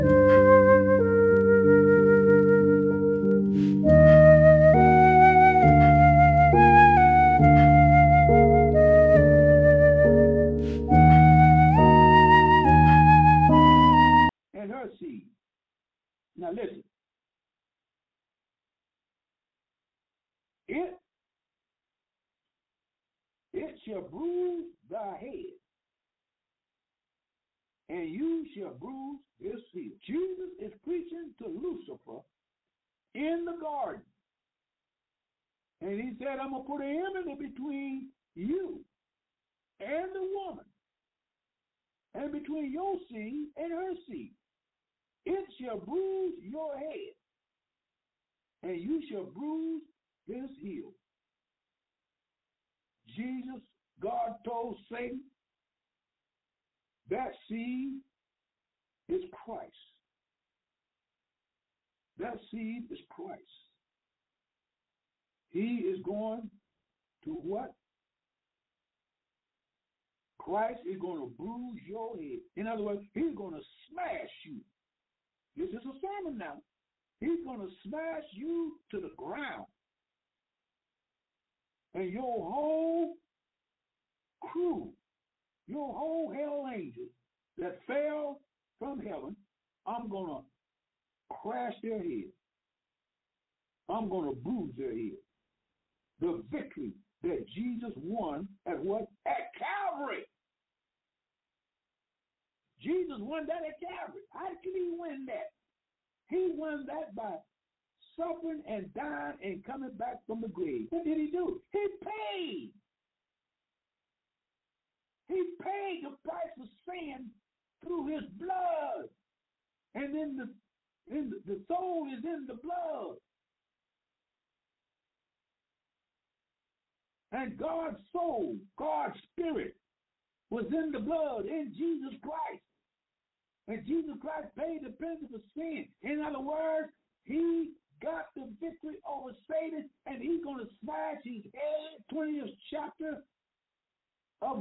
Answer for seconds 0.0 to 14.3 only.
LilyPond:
<<
  \new Staff \with { instrumentName = "Flute" } { \time 4/4 \key g \minor \tempo 4 = 68 c''4 bes'2~ bes'8 r8 | \key ees \minor ees''4 ges''4 f''4 aes''8 ges''8 | f''4. ees''8 d''4. r8 | ges''4 bes''4 aes''4 ces'''8 bes''8 | }
  \new Staff \with { instrumentName = "Grand piano" } { \time 4/4 \key g \minor \tuplet 3/2 { g,8 g8 d'8 bes'8 g8 d8 g8 d8 d'8 bes'8 g8 d8 } | \key ees \minor ees,4 <bes ges' bes'>4 d,4 <bes f' bes'>4 | d,4 <bes aes' bes'>4 d,4 <bes aes' bes'>4 | ees,4 <bes ges' ees''>4 ees,4 <ces' ees' ees''>4 | }
>>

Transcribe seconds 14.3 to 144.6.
and her seed. Now listen, It it shall bruise thy head, and you shall bruise his heel. Jesus is preaching to Lucifer in the garden. And he said, I'm going to put an enmity between you and the woman, and between your seed and her seed. It shall bruise your head, and you shall bruise his heel. Jesus, God told Satan, that seed is Christ. That seed is Christ. He is going to what? Christ is going to bruise your head. In other words, he's going to smash you. This is a sermon now. He's going to smash you to the ground. And your whole crew, your whole hell angels that fell from heaven, I'm going to crash their head. I'm going to bruise their head. The victory that Jesus won at what? At Calvary. Jesus won that at Calvary. How did he win that? He won that by suffering and dying and coming back from the grave. What did he do? He paid. He paid the price of sin through his blood. And then the, in the, the soul is in the blood. And God's soul, God's spirit was in the blood in Jesus Christ. And Jesus Christ paid the penalty for sin. In other words, he got the victory over Satan, and he's going to smash his head. 20th chapter of